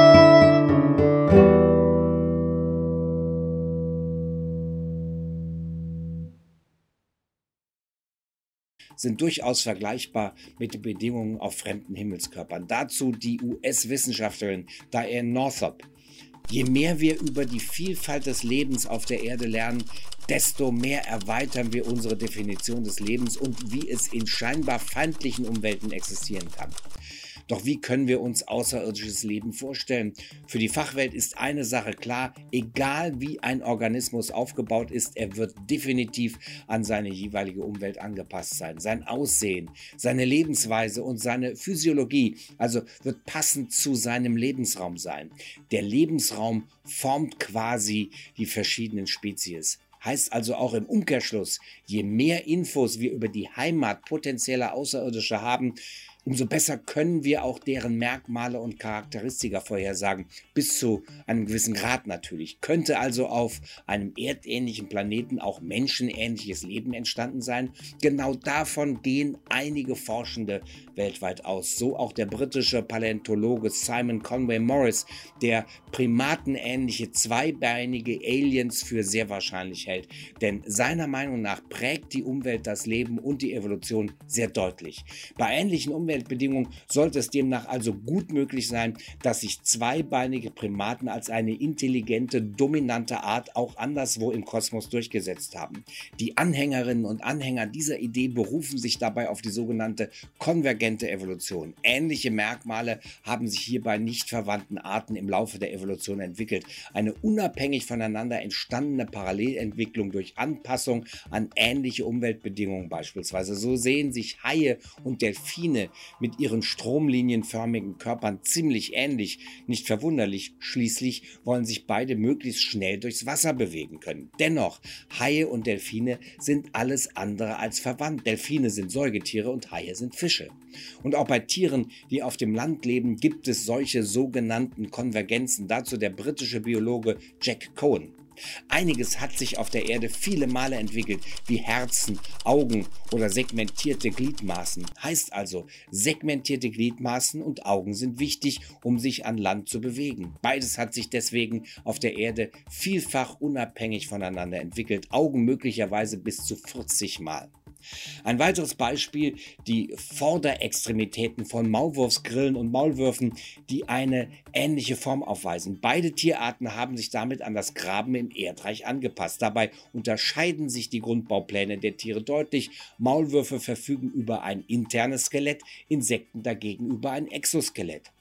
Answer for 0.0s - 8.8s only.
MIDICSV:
0, 0, Header, 1, 3, 480
1, 0, Start_track
1, 0, Key_signature, 1, "minor"
1, 0, Tempo, 574163
1, 1053, Time_signature, 3, 2, 24, 8
1, 1053, Tempo, 593472
1, 7145, End_track
2, 0, Start_track
2, 0, Title_t, "Harmonica"
2, 0, Program_c, 0, 22
2, 0, Note_on_c, 0, 76, 77
2, 537, Note_off_c, 0, 76, 0
2, 7145, End_track
3, 0, Start_track
3, 0, Title_t, "Nylon-string guitar"
3, 0, Program_c, 1, 24
3, 0, Note_on_c, 1, 50, 55
3, 0, Note_on_c, 1, 64, 57
3, 107, Note_off_c, 1, 64, 0
3, 118, Note_on_c, 1, 64, 55
3, 336, Note_off_c, 1, 64, 0
3, 346, Note_on_c, 1, 64, 51
3, 573, Note_on_c, 1, 49, 44
3, 809, Note_off_c, 1, 50, 0
3, 811, Note_off_c, 1, 49, 0
3, 820, Note_on_c, 1, 50, 45
3, 1059, Note_off_c, 1, 50, 0
3, 1065, Note_on_c, 1, 40, 40
3, 1085, Note_on_c, 1, 52, 38
3, 1096, Note_on_c, 1, 55, 40
3, 1119, Note_on_c, 1, 59, 37
3, 1133, Note_off_c, 1, 64, 0
3, 1136, Note_on_c, 1, 66, 37
3, 5064, Note_off_c, 1, 40, 0
3, 5084, Note_off_c, 1, 52, 0
3, 5095, Note_off_c, 1, 55, 0
3, 5118, Note_off_c, 1, 59, 0
3, 5135, Note_off_c, 1, 66, 0
3, 7145, End_track
0, 0, End_of_file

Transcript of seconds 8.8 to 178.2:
sind durchaus vergleichbar mit den Bedingungen auf fremden Himmelskörpern. Dazu die US-Wissenschaftlerin Diane Northrop. Je mehr wir über die Vielfalt des Lebens auf der Erde lernen, desto mehr erweitern wir unsere Definition des Lebens und wie es in scheinbar feindlichen Umwelten existieren kann. Doch wie können wir uns außerirdisches Leben vorstellen? Für die Fachwelt ist eine Sache klar, egal wie ein Organismus aufgebaut ist, er wird definitiv an seine jeweilige Umwelt angepasst sein. Sein Aussehen, seine Lebensweise und seine Physiologie, also wird passend zu seinem Lebensraum sein. Der Lebensraum formt quasi die verschiedenen Spezies. Heißt also auch im Umkehrschluss, je mehr Infos wir über die Heimat potenzieller Außerirdischer haben, umso besser können wir auch deren Merkmale und Charakteristika vorhersagen, bis zu einem gewissen Grad natürlich. Könnte also auf einem erdähnlichen Planeten auch menschenähnliches Leben entstanden sein? Genau davon gehen einige Forschende weltweit aus. So auch der britische Paläontologe Simon Conway Morris, der primatenähnliche zweibeinige Aliens für sehr wahrscheinlich hält. Denn seiner Meinung nach prägt die Umwelt das Leben und die Evolution sehr deutlich. Bei ähnlichen Umwelt Umweltbedingungen sollte es demnach also gut möglich sein, dass sich zweibeinige Primaten als eine intelligente, dominante Art auch anderswo im Kosmos durchgesetzt haben. Die Anhängerinnen und Anhänger dieser Idee berufen sich dabei auf die sogenannte konvergente Evolution. Ähnliche Merkmale haben sich hier bei nicht verwandten Arten im Laufe der Evolution entwickelt. Eine unabhängig voneinander entstandene Parallelentwicklung durch Anpassung an ähnliche Umweltbedingungen beispielsweise. So sehen sich Haie und Delfine mit ihren stromlinienförmigen Körpern ziemlich ähnlich. Nicht verwunderlich, schließlich wollen sich beide möglichst schnell durchs Wasser bewegen können. Dennoch, Haie und Delfine sind alles andere als verwandt. Delfine sind Säugetiere und Haie sind Fische. Und auch bei Tieren, die auf dem Land leben, gibt es solche sogenannten Konvergenzen. Dazu der britische Biologe Jack Cohen. Einiges hat sich auf der Erde viele Male entwickelt, wie Herzen, Augen oder segmentierte Gliedmaßen. Heißt also, segmentierte Gliedmaßen und Augen sind wichtig, um sich an Land zu bewegen. Beides hat sich deswegen auf der Erde vielfach unabhängig voneinander entwickelt, Augen möglicherweise bis zu 40 Mal. Ein weiteres Beispiel, die Vorderextremitäten von Maulwurfsgrillen und Maulwürfen, die eine ähnliche Form aufweisen. Beide Tierarten haben sich damit an das Graben im Erdreich angepasst. Dabei unterscheiden sich die Grundbaupläne der Tiere deutlich. Maulwürfe verfügen über ein internes Skelett, Insekten dagegen über ein Exoskelett.